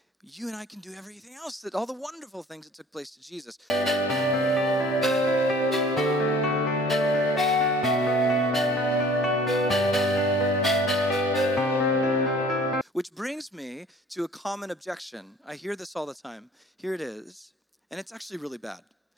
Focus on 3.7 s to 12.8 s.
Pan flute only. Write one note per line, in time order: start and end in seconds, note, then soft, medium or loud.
3.70 3.85 D5 loud
3.86 4.08 D5 medium
4.09 5.04 D5 loud
5.02 5.73 C5 loud
5.72 5.98 G4 medium
5.96 6.63 A4 medium
6.90 7.39 D5 loud
7.37 7.83 F#5 loud
7.83 8.50 E5 loud
8.54 9.43 D5 medium
9.47 9.72 B4 medium
9.70 9.92 D5 loud
9.93 10.65 D5 loud
10.64 10.87 E5 loud
10.88 11.13 D5 medium
11.12 11.34 B4 medium
11.35 11.77 C5 medium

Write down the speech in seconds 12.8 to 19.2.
Which brings me to a common objection. I hear this all the time. Here it is. And it's actually really bad.